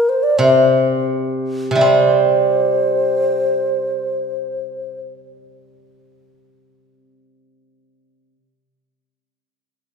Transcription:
0.00 0.11 A#4 medium
0.09 0.25 C5 medium
0.23 0.39 D5 medium
0.38 1.70 C3 medium
0.38 1.05 C5 medium
1.71 8.34 C3 soft
1.75 7.82 G3 soft
1.81 6.91 C4 soft
1.81 5.00 C5 medium

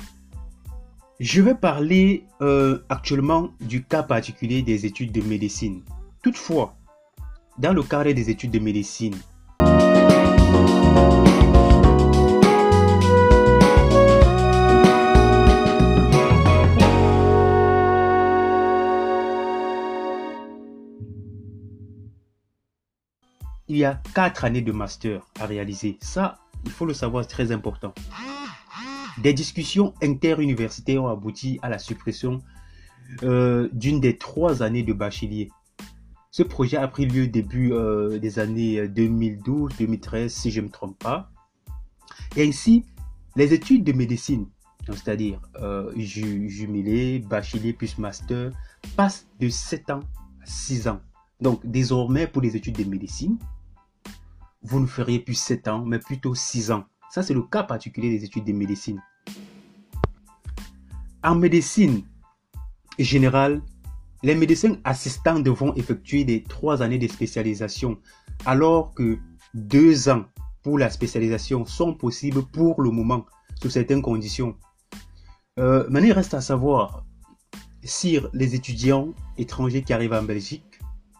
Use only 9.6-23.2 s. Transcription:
9.60 9.76 D#2 loud
9.60 9.88 F#3 medium
9.60 9.88 A#3 medium
9.60 9.88 C#4 medium
9.60 9.88 F4 loud
9.60 11.79 F#4 medium
9.60 10.64 D#5 loud
9.60 11.79 D#5 medium
9.60 11.80 A#5 medium
9.66 closed hi-hat medium
9.80 closed hi-hat medium
9.80 tambourine soft
9.94 10.43 F#3 medium
9.94 10.43 A#3 medium
9.94 10.44 C#4 medium
9.94 10.44 D#4 medium
9.94 snare soft
9.94 closed hi-hat medium
10.09 10.26 A#3 medium
10.09 10.26 D#4 medium
10.09 10.26 F#4 medium
10.09 10.26 C#5 medium
10.09 snare medium
10.09 tambourine medium
10.25 muted fingered electric bass stroke medium
10.25 closed hi-hat medium
10.38 10.63 F2 medium
10.38 kick medium
10.38 closed hi-hat medium
10.38 tambourine medium
10.53 10.89 F#3 medium
10.53 10.90 A#3 medium
10.53 10.90 C#4 medium
10.53 10.90 F4 loud
10.53 closed hi-hat medium
10.67 closed hi-hat medium
10.67 tambourine soft
10.83 10.95 D#2 loud
10.83 closed hi-hat soft
10.95 11.13 C#2 loud
10.95 11.46 F#3 medium
10.95 11.46 A#3 medium
10.95 11.46 C#4 medium
10.95 11.46 F4 loud
10.95 closed hi-hat medium
11.11 11.24 B1 medium
11.11 closed hi-hat medium
11.25 11.42 A#3 medium
11.25 11.42 D#4 medium
11.25 11.43 F#4 medium
11.25 11.43 C#5 medium
11.25 snare loud
11.25 tambourine medium
11.41 11.53 C#2 medium
11.41 kick loud
11.41 closed hi-hat medium
11.53 11.68 B1 medium
11.53 11.79 F#3 medium
11.53 11.79 A#3 medium
11.53 11.79 C#4 medium
11.53 11.80 F4 medium
11.53 kick loud
11.53 open hi-hat medium
11.53 tambourine soft
11.70 11.82 C2 medium
11.70 kick medium
11.70 closed hi-hat medium
11.83 12.23 C#2 loud
11.83 12.83 G#3 loud
11.83 12.83 B3 medium
11.83 12.84 D#4 medium
11.83 12.84 F#4 loud
11.83 13.58 B4 medium
11.83 13.57 B5 medium
11.83 kick loud
11.83 closed hi-hat medium
11.99 closed hi-hat medium
12.13 12.41 F#4 medium
12.13 closed hi-hat medium
12.13 tambourine soft
12.28 muted fingered electric bass stroke soft
12.28 closed hi-hat medium
12.42 12.59 B3 medium
12.42 12.59 F#4 medium
12.42 12.59 G#4 medium
12.42 12.98 G#4 loud
12.42 12.60 C#5 medium
12.42 snare medium
12.42 tambourine medium
12.59 closed hi-hat medium
12.71 13.23 F#2 medium
12.71 closed hi-hat medium
12.71 tambourine soft
12.88 closed hi-hat medium
13.01 13.88 B4 loud
13.01 closed hi-hat medium
13.01 tambourine soft
13.17 closed hi-hat soft
13.30 13.82 G#3 medium
13.30 13.82 B3 medium
13.30 13.82 D#4 medium
13.30 13.83 F#4 medium
13.30 muted fingered electric bass stroke soft
13.30 kick medium
13.30 closed hi-hat medium
13.30 tambourine soft
13.46 13.59 B1 medium
13.46 closed hi-hat soft
13.61 13.78 B3 medium
13.61 13.78 F#4 medium
13.61 13.79 G#4 medium
13.61 14.20 C#5 medium
13.61 13.79 C#5 medium
13.61 14.20 C#6 medium
13.61 snare loud
13.61 tambourine medium
13.77 13.91 C#2 medium
13.77 kick medium
13.77 closed hi-hat medium
13.90 14.18 A#1 medium
13.90 14.21 G#3 medium
13.90 14.21 B3 medium
13.90 14.21 D#4 medium
13.90 14.22 F#4 medium
13.90 14.21 C#5 loud
13.90 closed hi-hat medium
13.90 tambourine soft
14.08 snare soft
14.08 closed hi-hat medium
14.21 14.76 B1 medium
14.21 16.09 D#5 medium
14.21 16.09 D#6 medium
14.21 kick loud
14.21 closed hi-hat medium
14.21 tambourine soft
14.25 16.43 F#4 loud
14.38 closed hi-hat medium
14.53 closed hi-hat medium
14.53 tambourine soft
14.69 15.08 A#3 medium
14.69 15.09 B3 medium
14.69 15.09 D#4 medium
14.69 15.09 F#4 medium
14.69 closed hi-hat medium
14.84 15.02 D#4 medium
14.84 15.02 F#4 medium
14.84 15.02 B4 medium
14.84 15.03 D#5 medium
14.84 snare medium
14.84 tambourine medium
15.01 closed hi-hat soft
15.14 15.43 A#1 medium
15.14 16.26 A#3 medium
15.14 16.26 B3 medium
15.14 16.26 D#4 medium
15.14 16.26 G#4 medium
15.14 kick medium
15.14 closed hi-hat medium
15.14 tambourine soft
15.32 closed hi-hat soft
15.47 kick medium
15.47 snare medium
15.47 tambourine soft
15.65 muted fingered electric bass stroke soft
15.65 snare soft
15.79 16.09 B1 medium
15.79 high tom medium
15.79 tambourine soft
15.97 high tom medium
16.12 16.31 D#4 medium
16.12 16.32 F#4 medium
16.12 16.32 B4 medium
16.12 16.79 C#5 medium
16.12 16.32 D#5 medium
16.12 16.79 C#6 medium
16.12 mid tom medium
16.12 tambourine medium
16.30 16.44 D#2 medium
16.30 mid tom medium
16.45 16.76 F1 medium
16.45 16.61 D#4 soft
16.45 16.61 F#4 medium
16.45 16.62 B4 medium
16.45 16.62 D#5 medium
16.45 floor tom loud
16.45 tambourine soft
16.64 floor tom medium
16.76 21.00 F#1 medium
16.76 20.98 A#3 medium
16.76 20.99 C#4 medium
16.76 21.03 C#4 medium
16.76 21.00 D#4 medium
16.76 open hi-hat medium
16.76 tambourine medium
16.80 20.30 D#4 medium
16.80 20.31 F#4 medium
16.80 21.04 G#4 medium
16.80 21.01 G#4 medium
16.80 21.05 A#4 medium
16.80 20.30 C#5 medium
16.80 21.06 D#5 medium
16.80 20.30 A#5 medium
16.80 snare medium

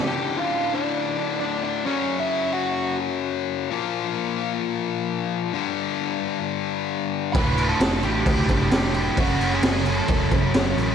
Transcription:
0.03 1.85 D2 medium
0.03 1.86 A2 loud
0.03 1.86 D3 loud
0.03 0.36 G4 medium
0.03 0.39 G5 medium
0.37 0.69 F4 medium
0.37 0.74 F5 loud
0.74 1.38 D4 medium
0.74 1.39 D5 loud
1.40 1.62 D4 medium
1.40 1.63 D5 medium
1.63 1.85 D4 medium
1.63 1.86 D5 loud
1.85 3.68 F#2 medium
1.85 3.68 C#3 medium
1.85 3.69 F#3 loud
1.85 2.18 C#4 medium
1.85 2.18 C#5 medium
2.19 2.52 E4 medium
2.19 2.53 E5 medium
2.53 2.97 F#4 medium
2.53 2.97 F#5 medium
3.70 5.52 A#2 loud
3.70 5.52 F3 loud
3.70 5.53 A#3 loud
5.53 7.34 G2 medium
5.53 7.35 D3 medium
5.53 7.35 G3 loud
7.33 7.73 D1 medium
7.33 8.02 D2 loud
7.33 9.16 D2 medium
7.33 8.02 A2 medium
7.33 8.03 D3 loud
7.33 8.04 A3 loud
7.33 7.66 B4 medium
7.33 7.69 B5 loud
7.33 kick loud
7.33 crash medium
7.37 9.18 A2 loud
7.37 9.18 D3 medium
7.37 8.02 F4 loud
7.58 crash medium
7.69 8.01 A4 medium
7.69 8.04 A5 loud
7.80 7.99 F1 loud
7.80 snare loud
7.80 crash medium
8.03 8.22 A1 medium
8.03 8.71 D2 medium
8.03 8.72 A2 medium
8.03 8.72 D3 medium
8.03 8.71 A3 medium
8.03 8.70 F4 medium
8.03 8.69 G4 medium
8.03 8.72 G5 loud
8.03 crash medium
8.26 8.45 D2 medium
8.26 kick loud
8.26 crash loud
8.49 8.68 G1 medium
8.49 kick loud
8.49 crash medium
8.71 9.09 F1 medium
8.71 9.15 D2 medium
8.71 9.17 A2 medium
8.71 9.17 D3 medium
8.71 9.17 A3 medium
8.71 8.94 G4 medium
8.71 8.93 G5 medium
8.71 snare loud
8.71 crash medium
8.75 9.18 F4 loud
8.94 9.16 G4 medium
8.94 9.18 G5 loud
8.94 crash medium
9.16 9.36 F#1 medium
9.16 9.84 F#2 loud
9.16 10.94 F#2 loud
9.16 9.85 C#3 loud
9.16 10.94 C#3 medium
9.16 9.85 F#3 loud
9.16 10.94 F#3 loud
9.16 9.85 A3 loud
9.16 9.85 C#4 loud
9.16 9.51 F#4 medium
9.16 9.83 F#4 loud
9.16 kick loud
9.16 crash loud
9.20 9.54 F#5 medium
9.39 9.59 F#1 medium
9.39 crash medium
9.53 9.85 G#4 medium
9.53 9.89 G#5 medium
9.62 10.01 F#1 loud
9.62 snare loud
9.62 crash loud
9.84 10.53 F#2 medium
9.84 10.54 C#3 medium
9.84 10.54 F#3 medium
9.84 10.53 A3 medium
9.84 10.53 C#4 medium
9.84 10.52 F#4 medium
9.84 crash medium
9.89 10.30 A4 medium
9.89 10.31 A5 loud
10.08 10.28 E1 loud
10.08 kick loud
10.08 crash medium
10.31 10.51 F#1 loud
10.31 kick loud
10.31 crash medium
10.54 10.73 F#1 medium
10.54 10.94 F#2 medium
10.54 10.94 C#3 medium
10.54 10.94 F#3 medium
10.54 10.94 A3 medium
10.54 10.94 C#4 medium
10.54 10.94 F#4 loud
10.54 snare loud
10.54 crash medium
10.78 10.94 A1 loud
10.78 crash medium

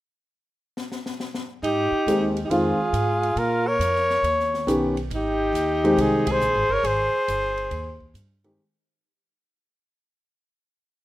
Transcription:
0.77 snare medium
0.92 snare medium
1.06 snare medium
1.20 snare medium
1.34 snare medium
1.63 1.90 G#2 medium
1.63 2.32 D#4 medium
1.63 2.33 G4 loud
1.63 ride medium
1.92 muted upright bass stroke soft
2.07 2.49 D#2 medium
2.07 2.34 D#3 medium
2.07 2.34 G#3 medium
2.07 2.34 C4 soft
2.07 2.34 G4 medium
2.07 hi-hat pedal soft
2.07 ride medium
2.37 ride soft
2.45 2.51 D#4 soft
2.45 2.53 G4 medium
2.50 2.77 F2 medium
2.50 2.77 D#3 medium
2.50 2.77 G#3 medium
2.50 2.77 C4 medium
2.50 3.38 F4 medium
2.50 2.77 F4 medium
2.50 3.40 G#4 medium
2.50 ride medium
2.78 muted upright bass stroke soft
2.93 3.36 G#2 medium
2.93 hi-hat pedal soft
2.93 ride medium
3.23 ride soft
3.36 3.79 A#2 medium
3.36 3.69 F4 medium
3.36 3.69 A#4 medium
3.36 ride medium
3.68 4.25 A#4 medium
3.68 4.98 C#5 loud
3.79 4.22 F2 medium
3.79 hi-hat pedal medium
3.79 ride medium
3.96 snare soft
4.10 snare soft
4.23 4.66 D#2 medium
4.23 ride medium
4.40 snare soft
4.54 snare soft
4.67 5.10 B1 medium
4.67 4.94 D#3 medium
4.67 4.94 B3 medium
4.67 4.94 C#4 medium
4.67 4.94 G4 medium
4.67 hi-hat pedal soft
4.67 ride medium
4.97 ride soft
5.10 5.52 G#1 medium
5.10 ride medium
5.15 5.99 D#4 medium
5.15 6.03 G4 medium
5.53 5.96 D#2 medium
5.53 hi-hat pedal soft
5.53 ride medium
5.84 6.39 D#3 medium
5.84 6.39 G#3 medium
5.84 6.39 C4 medium
5.84 6.39 G4 medium
5.84 ride soft
5.97 6.40 C2 medium
5.97 6.30 D#4 medium
5.97 ride medium
6.01 6.33 G#4 medium
6.27 6.73 G#4 medium
6.27 kick medium
6.27 ride medium
6.32 6.75 C5 loud
6.40 6.55 A#1 medium
6.40 hi-hat pedal soft
6.55 6.69 G#1 soft
6.69 6.83 G1 medium
6.69 6.86 A#4 medium
6.73 6.88 C#5 medium
6.83 7.11 G#1 medium
6.83 8.15 G#4 medium
6.83 8.16 C5 medium
6.83 ride medium
7.28 7.70 G1 medium
7.28 hi-hat pedal soft
7.28 ride medium
7.57 ride soft
7.71 8.14 D#2 medium
7.71 ride medium
8.00 kick soft
8.14 8.56 G2 medium
8.14 hi-hat pedal soft
8.14 ride medium
8.44 8.58 D#3 medium
8.44 8.59 G#3 medium
8.44 8.59 C4 medium
8.44 8.59 G4 medium
8.44 ride soft

